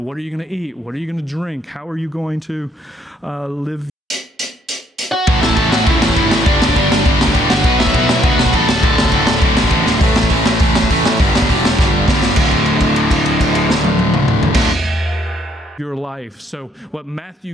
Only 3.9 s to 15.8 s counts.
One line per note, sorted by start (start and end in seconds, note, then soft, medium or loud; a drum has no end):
4.10 closed hi-hat medium
4.39 closed hi-hat medium
4.69 closed hi-hat medium
4.98 closed hi-hat medium
5.12 5.41 F#4 medium
5.12 5.40 F#5 loud
5.27 5.41 A1 loud
5.27 5.57 A2 medium
5.27 5.71 A2 medium
5.27 5.56 E3 loud
5.27 5.72 E3 loud
5.27 5.55 A3 loud
5.27 5.72 A3 loud
5.27 5.72 C#4 loud
5.27 5.71 E4 loud
5.27 5.71 A4 loud
5.27 kick loud
5.27 crash medium
5.41 5.56 A1 medium
5.41 5.55 E4 medium
5.41 5.57 E5 medium
5.41 snare loud
5.50 kick medium
5.55 5.70 A1 medium
5.55 5.85 A2 medium
5.55 5.85 E3 medium
5.55 5.86 A3 loud
5.55 5.71 A4 medium
5.55 5.70 A5 loud
5.55 kick loud
5.55 crash medium
5.70 5.86 A1 medium
5.70 6.45 E3 medium
5.70 6.45 A3 medium
5.70 6.46 C#4 medium
5.70 6.45 E4 medium
5.70 5.87 F#4 medium
5.70 6.45 A4 medium
5.70 5.84 F#5 medium
5.70 snare loud
5.75 6.44 A2 medium
5.84 6.00 C#2 medium
5.84 6.16 A2 loud
5.84 6.16 E3 loud
5.84 6.15 A3 loud
5.84 6.46 E5 loud
5.84 kick loud
5.84 crash medium
5.88 6.43 E4 medium
6.02 6.15 A1 medium
6.02 snare loud
6.09 kick medium
6.16 6.29 G1 loud
6.16 6.46 A2 medium
6.16 6.46 E3 medium
6.16 6.45 A3 loud
6.16 kick loud
6.16 crash medium
6.31 6.44 A1 medium
6.31 snare loud
6.45 6.59 G1 loud
6.45 6.89 G2 loud
6.45 6.76 G2 medium
6.45 6.89 D3 loud
6.45 6.75 D3 loud
6.45 6.90 G3 loud
6.45 6.75 G3 medium
6.45 6.90 B3 loud
6.45 6.91 D4 loud
6.45 7.03 D4 medium
6.45 6.90 G4 loud
6.45 7.01 D5 medium
6.45 kick loud
6.45 crash medium
6.62 6.75 G1 loud
6.62 snare loud
6.69 kick medium
6.76 6.89 G1 medium
6.76 7.04 G2 medium
6.76 7.05 D3 medium
6.76 7.06 G3 loud
6.76 kick loud
6.76 crash medium
6.91 7.04 G1 loud
6.91 7.64 G2 medium
6.91 7.64 D3 medium
6.91 7.65 G3 medium
6.91 7.64 B3 medium
6.91 7.65 D4 medium
6.91 7.64 G4 medium
6.91 snare loud
7.05 7.18 G1 loud
7.05 7.35 G2 medium
7.05 7.35 D3 loud
7.05 7.34 G3 loud
7.05 kick loud
7.05 crash medium
7.21 7.34 D2 medium
7.21 snare loud
7.27 kick medium
7.34 7.48 D1 medium
7.34 7.64 G2 medium
7.34 7.64 D3 medium
7.34 7.64 G3 medium
7.34 kick loud
7.34 crash medium
7.50 7.63 G1 medium
7.50 7.78 F#4 medium
7.50 7.78 F#5 loud
7.50 snare loud
7.64 7.77 B1 loud
7.64 8.08 B2 loud
7.64 7.94 B2 loud
7.64 8.08 F#3 loud
7.64 7.94 F#3 medium
7.64 8.08 B3 loud
7.64 7.92 B3 loud
7.64 8.08 D4 loud
7.64 8.07 F#4 loud
7.64 8.06 B4 loud
7.64 kick loud
7.64 crash medium
7.79 7.93 B1 loud
7.79 8.21 E4 medium
7.79 8.23 E5 medium
7.79 snare loud
7.86 kick loud
7.93 8.07 B1 medium
7.93 8.21 B2 medium
7.93 8.22 F#3 loud
7.93 8.23 B3 loud
7.93 kick loud
7.93 crash medium
8.08 8.22 B1 medium
8.08 8.67 B2 medium
8.08 8.67 F#3 medium
8.08 8.68 B3 medium
8.08 8.67 D4 medium
8.08 8.67 F#4 medium
8.08 8.67 B4 medium
8.08 snare loud
8.23 8.36 D2 medium
8.23 8.53 B2 loud
8.23 8.53 F#3 loud
8.23 8.53 B3 loud
8.23 8.51 F#4 medium
8.23 8.54 F#5 loud
8.23 kick loud
8.23 crash medium
8.39 8.52 B1 loud
8.39 snare loud
8.46 kick medium
8.53 8.66 A1 medium
8.53 8.68 B2 medium
8.53 8.68 F#3 medium
8.53 8.68 B3 loud
8.53 8.82 A4 medium
8.53 8.82 A5 medium
8.53 kick loud
8.53 crash medium
8.67 8.82 D1 medium
8.67 9.11 D2 medium
8.67 9.12 A2 medium
8.67 9.12 D3 loud
8.67 9.12 A3 loud
8.67 9.12 F#4 loud
8.67 snare loud
8.82 8.96 D1 medium
8.82 9.12 D2 medium
8.82 9.11 A2 medium
8.82 9.11 D3 loud
8.82 9.39 A4 medium
8.82 9.39 A5 medium
8.82 kick loud
8.82 crash medium
8.98 9.11 D1 medium
8.98 snare loud
9.05 kick medium
9.12 9.25 D1 loud
9.12 9.85 D2 medium
9.12 9.41 D2 medium
9.12 9.41 A2 medium
9.12 9.86 A2 medium
9.12 9.42 D3 medium
9.12 9.86 D3 medium
9.12 9.86 A3 medium
9.12 9.87 F#4 medium
9.12 kick medium
9.12 crash medium
9.27 9.41 D1 medium
9.27 snare loud
9.42 9.55 D1 loud
9.42 9.71 D2 medium
9.42 9.71 A2 loud
9.42 9.70 D3 loud
9.42 kick loud
9.42 crash medium
9.57 9.70 A1 medium
9.57 snare loud
9.64 kick medium
9.71 9.84 A1 medium
9.71 10.01 D2 medium
9.71 10.00 A2 medium
9.71 10.00 D3 loud
9.71 kick loud
9.71 crash medium
9.86 9.99 D1 medium
9.86 snare medium
10.01 10.14 A1 medium
10.01 10.32 A2 medium
10.01 10.31 E3 loud
10.01 10.31 A3 loud
10.01 kick loud
10.01 open hi-hat medium
10.16 10.29 A1 medium
10.16 snare loud
10.23 kick medium
10.30 10.43 A1 loud
10.30 10.60 A2 medium
10.30 10.61 E3 loud
10.30 10.61 A3 loud
10.30 kick loud
10.30 open hi-hat medium
10.45 10.58 A1 loud
10.45 snare loud
10.60 10.85 A1 loud
10.60 10.90 A2 medium
10.60 10.90 E3 loud
10.60 10.89 A3 loud
10.60 kick loud
10.60 open hi-hat medium
10.75 snare loud
10.83 kick medium
10.90 11.03 A1 medium
10.90 11.19 A2 medium
10.90 11.19 E3 loud
10.90 11.19 A3 loud
10.90 kick medium
10.90 open hi-hat medium
11.06 11.18 A2 medium
11.06 snare loud
11.20 11.32 G1 medium
11.20 11.49 G2 loud
11.20 11.48 D3 loud
11.20 11.48 G3 loud
11.20 kick loud
11.20 open hi-hat medium
11.35 11.47 G1 medium
11.35 snare loud
11.42 kick medium
11.49 11.74 E1 loud
11.49 11.78 G2 medium
11.49 11.79 D3 medium
11.49 11.79 G3 medium
11.49 kick medium
11.49 open hi-hat medium
11.65 snare loud
11.79 12.03 G1 medium
11.79 12.09 G2 medium
11.79 12.08 D3 medium
11.79 12.08 G3 medium
11.79 kick loud
11.79 snare medium
12.08 12.20 G1 medium
12.08 12.36 G2 medium
12.08 12.37 D3 loud
12.08 12.37 G3 loud
12.08 kick loud
12.08 snare medium
12.22 12.35 G1 medium
12.22 snare medium
12.36 14.47 D1 medium
12.36 14.54 D2 medium
12.36 14.56 A2 medium
12.36 kick loud
12.36 crash medium
12.41 14.58 D3 loud
12.51 kick medium
12.51 crash soft
12.66 crash soft
12.80 kick medium
12.80 crash soft
12.96 crash soft
13.11 kick medium
13.11 crash medium
13.26 crash soft
13.40 kick medium
13.40 crash medium
13.55 crash medium
13.70 snare medium
13.84 high tom medium
13.99 high tom medium
14.14 mid tom medium
14.28 mid tom loud
14.43 floor tom loud
14.54 14.68 D1 loud
14.54 14.68 D2 medium
14.54 14.69 A2 loud
14.54 kick loud
14.54 snare medium
14.54 crash medium
14.59 14.70 D3 loud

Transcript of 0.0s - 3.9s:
what are you going to eat? What are you going to drink? How are you going to uh, live